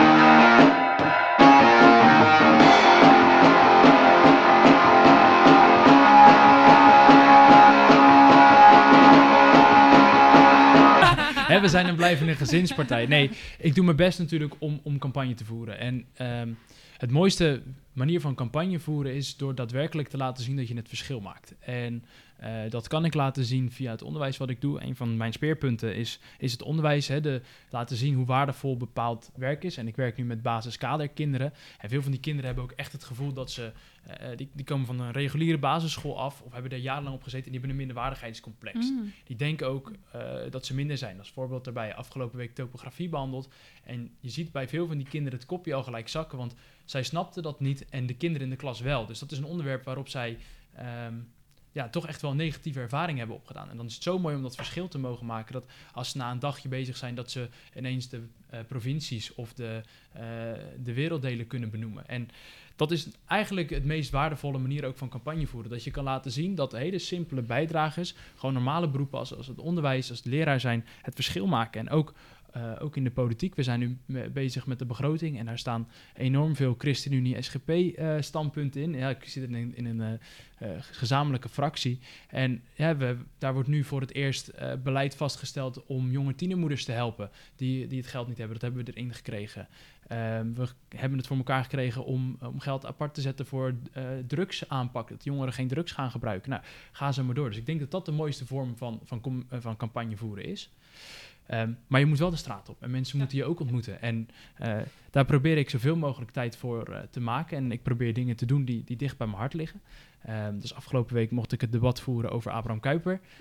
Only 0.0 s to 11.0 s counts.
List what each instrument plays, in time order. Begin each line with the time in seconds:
0.00 distorted electric guitar D#3 A#3 D#4
0.18 crash
0.39 distorted electric guitar A#3 F4 A#4
0.58 muted distorted electric guitar stroke, snare, crash
0.99 muted distorted electric guitar stroke, kick, crash
1.39 distorted electric guitar C#4 G#4 C#5, snare, crash
1.60 distorted electric guitar A#3 F4 A#4, kick
1.80 snare
2.00 distorted electric guitar D#3 A#3 D#4, high tom
2.10 high tom
2.20 distorted electric guitar D#4 A#4 D#5, mid tom
2.40 distorted electric guitar D#3 A#3 D#4, floor tom
2.50 floor tom
2.60 distorted electric guitar F2 C3, kick, snare, crash
2.65 distorted electric guitar F3
2.82 distorted electric guitar C3 F3
3.01 distorted electric guitar F2 C3 F3, snare, crash
3.22 distorted electric guitar F3, kick
3.27 distorted electric guitar C3
3.42 distorted electric guitar F2 C3, kick, snare, crash
3.46 distorted electric guitar F3
3.63 distorted electric guitar F2 C3 F3, kick
3.83 distorted electric guitar F2 C3 F3, snare, crash
4.04 distorted electric guitar C3 F3
4.24 distorted electric guitar F2 C3 F3, kick, snare, crash
4.45 distorted electric guitar C3 F3
4.64 distorted electric guitar F2 C3 F3, snare, crash
4.84 distorted electric guitar F3, kick
4.89 distorted electric guitar C3
5.05 distorted electric guitar F2 C3 F3, kick, snare, crash
5.24 distorted electric guitar C3 F3, kick
5.28 distorted electric guitar F2
5.45 distorted electric guitar F2 C3, snare, crash
5.49 distorted electric guitar F3
5.64 distorted electric guitar F3
5.68 distorted electric guitar C3
5.76 kick
5.85 distorted electric guitar C#3 G#3 C#4, kick, snare, crash
6.05 distorted electric guitar C#4
6.09 distorted electric guitar G#3
6.25 distorted electric guitar C#3 G#3 C#4, snare, crash
6.46 distorted electric guitar G#3 C#4, kick
6.65 distorted electric guitar C#3 G#3, kick, snare, crash
6.69 distorted electric guitar C#4
6.85 distorted electric guitar G#3 C#4, kick
6.90 distorted electric guitar C#3
7.06 distorted electric guitar C#3 G#3 C#4, snare, crash
7.27 distorted electric guitar G#3 C#4
7.47 distorted electric guitar C#3 G#3, kick, snare, crash
7.51 distorted electric guitar C#4
7.68 distorted electric guitar G#3 C#4
7.88 distorted electric guitar C#3 G#3 C#4, snare, crash
8.08 distorted electric guitar C#4, kick
8.12 distorted electric guitar G#3
8.28 distorted electric guitar C#3 G#3 C#4, kick, snare, crash
8.50 distorted electric guitar C#3 G#3 C#4, kick
8.70 distorted electric guitar C#3 G#3 C#4, snare
8.91 distorted electric guitar C#4, snare
8.95 distorted electric guitar G#3
9.01 snare
9.11 distorted electric guitar C#3 G#3 C#4, kick, snare, crash
9.31 distorted electric guitar C#4
9.35 distorted electric guitar G#3
9.51 distorted electric guitar C#3 G#3 C#4, snare, crash
9.72 distorted electric guitar G#3 C#4, kick
9.92 distorted electric guitar C#3 G#3 C#4, kick, snare, crash
10.12 distorted electric guitar C#3 G#3 C#4, kick
10.32 distorted electric guitar C#3 G#3 C#4, snare, crash
10.53 distorted electric guitar G#3 C#4
10.74 distorted electric guitar C#3 G#3 C#4, kick, snare, crash
10.94 distorted electric guitar C#4
10.98 distorted electric guitar G#3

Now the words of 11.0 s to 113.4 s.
Hè, we zijn een blijvende gezinspartij. Nee, ik doe mijn best natuurlijk om, om campagne te voeren. En ehm, het mooiste manier van campagne voeren is door daadwerkelijk te laten zien dat je het verschil maakt. En eh, dat kan ik laten zien via het onderwijs wat ik doe. Een van mijn speerpunten is, is het onderwijs. Hè, de, laten zien hoe waardevol bepaald werk is. En ik werk nu met basiskaderkinderen. En veel van die kinderen hebben ook echt het gevoel dat ze... eh, die, die komen van een reguliere basisschool af... of hebben er jarenlang op gezeten en die hebben een minderwaardigheidscomplex. Mm. Die denken ook eh, dat ze minder zijn. Als voorbeeld daarbij afgelopen week topografie behandeld. En je ziet bij veel van die kinderen het kopje al gelijk zakken, want zij snapten dat niet en de kinderen in de klas wel. Dus dat is een onderwerp waarop zij ehm, ja, toch echt wel negatieve ervaring hebben opgedaan. En dan is het zo mooi om dat verschil te mogen maken, dat als ze na een dagje bezig zijn, dat ze ineens de eh, provincies of de, eh, de werelddelen kunnen benoemen. En dat is eigenlijk het meest waardevolle manier ook van campagne voeren. Dat je kan laten zien dat hele simpele bijdragers, gewoon normale beroepen als, als het onderwijs, als het leraar zijn, het verschil maken. En ook, eh, ook in de politiek. We zijn nu bezig met de begroting en daar staan enorm veel ChristenUnie SGP-standpunten in. Ja, ik zit in in een eh, eh, gezamenlijke fractie. En we, daar wordt nu voor het eerst eh, beleid vastgesteld om jonge tienermoeders te helpen die, die het geld niet hebben. Dat hebben we erin gekregen. Ehm, we hebben het voor elkaar gekregen om, om geld apart te zetten voor eh drugsaanpak. Dat jongeren geen drugs gaan gebruiken. Nou, ga zo maar door. Dus ik denk dat dat de mooiste vorm van, van, eh, van campagne voeren is. Ehm, maar je moet wel de straat op en mensen moeten je ook ontmoeten. En eh, daar probeer ik zoveel mogelijk tijd voor eh, te maken. En ik probeer dingen te doen die, die dicht bij mijn hart liggen. Ehm, dus afgelopen week mocht ik het debat voeren over Abraham Kuyper.